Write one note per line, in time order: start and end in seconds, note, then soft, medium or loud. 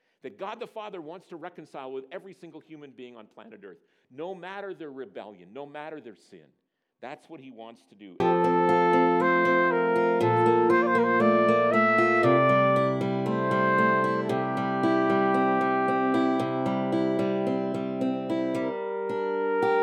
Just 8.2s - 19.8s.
8.20 11.69 F3 medium
8.20 8.44 C4 medium
8.20 8.31 E4 soft
8.20 8.30 G4 medium
8.20 9.23 A4 medium
8.44 8.92 C4 soft
8.69 9.95 F4 medium
8.93 9.44 C4 medium
9.20 10.24 A3 soft
9.20 9.73 C5 medium
9.45 10.30 C4 soft
9.71 10.21 A#4 medium
9.96 10.69 F4 medium
10.21 12.23 A#2 medium
10.21 10.71 A4 medium
10.46 10.94 A#3 soft
10.70 11.97 F4 medium
10.70 10.84 C5 medium
10.82 11.00 C5 medium
10.82 10.88 D5 medium
10.95 11.47 A#3 medium
10.95 11.05 A#4 medium
11.03 11.22 C5 medium
11.20 11.73 A3 soft
11.20 11.73 D5 medium
11.48 12.36 A#3 soft
11.72 12.52 A3 medium
11.72 12.25 E5 medium
11.98 12.35 F4 medium
12.23 14.28 C3 medium
12.23 13.01 D5 medium
12.49 13.00 G3 medium
12.76 14.04 E4 medium
13.01 13.51 G3 medium
13.26 13.77 A3 medium
13.26 14.19 C5 medium
13.51 14.57 G3 soft
13.78 14.41 A3 soft
14.04 14.83 E4 medium
14.23 14.31 A4 soft
14.29 16.38 C3 medium
14.29 17.50 G4 medium
14.57 15.09 G3 soft
14.83 16.13 E4 medium
15.10 15.60 G3 soft
15.34 15.87 C4 soft
15.61 16.65 G3 soft
15.88 17.45 C4 soft
16.14 16.91 E4 medium
16.39 18.67 C3 medium
16.66 17.18 G3 soft
16.92 18.28 E4 soft
17.19 17.74 G3 soft
17.47 18.00 C4 soft
17.74 18.55 G3 soft
18.01 18.67 C4 soft
18.30 18.67 E4 soft
18.55 19.82 G3 medium
18.55 19.82 A#4 medium
19.09 19.82 D4 soft
19.62 19.82 G4 medium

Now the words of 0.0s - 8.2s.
that God the Father wants to reconcile with every single human being on planet Earth, no matter their rebellion, no matter their sin. That's what He wants to do.